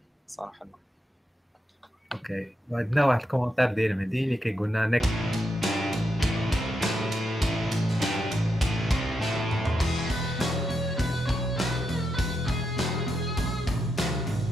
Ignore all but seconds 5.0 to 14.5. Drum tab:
CC |----------------|----------------|x---------------|----------------|
RD |x-x-x-x-x-x-x-x-|x-x-x-x-x-x-----|----------------|----------------|
HH |----------------|----------------|--o-o-o-o-o-o-o-|o-o-o-o-o-o-o-o-|
SD |----o-------o---|---oo-------o---|----o-------o---|----o-------o---|
T1 |----------------|-------------o--|----------------|----------------|
T2 |----------------|--------------o-|----------------|----------------|
FT |----------------|---------------o|----------------|----------------|
BD |o-------o-o-----|o-------o-o-----|o-o-----o-o-----|o-o-----o-o-----|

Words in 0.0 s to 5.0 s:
صراحة لا. okay وعندنا واحد ال commentaire ديال مهدي اللي كيقول لنا